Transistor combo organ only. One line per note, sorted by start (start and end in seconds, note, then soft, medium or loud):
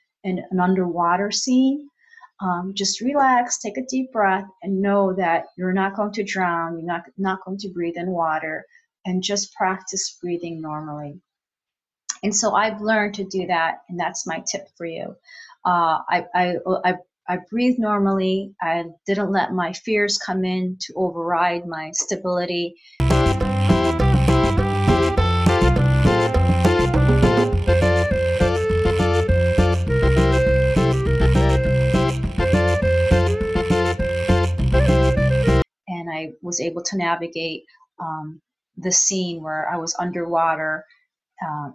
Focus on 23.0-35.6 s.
23.10 23.31 E4 medium
23.10 23.32 G4 medium
23.10 23.32 C5 medium
23.69 23.90 E4 medium
23.69 23.90 G4 medium
23.69 23.90 C5 medium
24.28 24.49 E4 medium
24.28 24.50 G4 medium
24.28 24.50 C5 medium
24.88 25.08 E4 medium
24.88 25.09 G4 medium
24.88 25.09 C5 loud
25.48 25.68 F4 medium
25.48 25.68 A4 medium
25.48 25.68 C5 medium
26.06 26.26 F4 medium
26.06 26.27 A4 medium
26.06 26.26 C5 medium
26.65 26.85 F4 medium
26.65 26.85 A4 medium
26.65 26.85 C5 medium
27.22 27.43 F4 medium
27.22 27.43 A4 medium
27.22 27.44 C5 medium
27.68 27.73 F4 medium
27.68 27.73 A4 medium
27.68 27.73 C5 medium
27.81 28.02 F4 medium
27.81 28.02 A4 medium
27.81 28.03 C5 medium
28.40 28.56 F4 medium
28.40 28.56 A4 medium
28.40 28.57 D5 medium
28.85 28.90 F4 medium
28.85 28.90 A4 medium
28.85 28.90 C5 medium
28.99 29.20 F4 medium
28.99 29.20 A4 medium
28.99 29.20 D5 medium
29.58 29.74 F4 medium
29.58 29.74 A4 medium
29.58 29.74 D5 medium
30.02 30.08 E4 medium
30.02 30.08 G4 medium
30.02 30.08 C5 medium
30.16 30.37 E4 medium
30.16 30.38 G4 medium
30.16 30.38 C5 medium
30.76 30.92 E4 medium
30.76 30.92 G4 medium
30.76 30.92 C5 medium
31.21 31.26 E4 medium
31.21 31.26 G4 medium
31.21 31.26 A4 medium
31.35 31.56 E4 medium
31.35 31.56 G4 medium
31.35 31.56 A#4 medium
31.94 32.09 E4 medium
31.94 32.10 G4 medium
31.94 32.10 C5 medium
32.39 32.44 F4 medium
32.39 32.44 A4 medium
32.39 32.44 C5 medium
32.54 32.74 F4 medium
32.54 32.74 A4 medium
32.54 32.74 C5 medium
33.11 33.27 F4 medium
33.11 33.27 A4 medium
33.11 33.27 C5 medium
33.55 33.61 F4 medium
33.55 33.61 A4 medium
33.55 33.61 C5 medium
33.71 33.91 F4 medium
33.71 33.91 A4 medium
33.71 33.92 C5 medium
34.28 34.44 F4 medium
34.28 34.45 A4 medium
34.28 34.45 C5 medium
34.73 34.79 E4 medium
34.73 34.79 G4 medium
34.73 34.79 C5 medium
34.88 35.09 E4 medium
34.88 35.09 G4 medium
34.88 35.10 C5 medium
35.48 35.62 E4 medium
35.48 35.62 G4 medium
35.48 35.62 C5 medium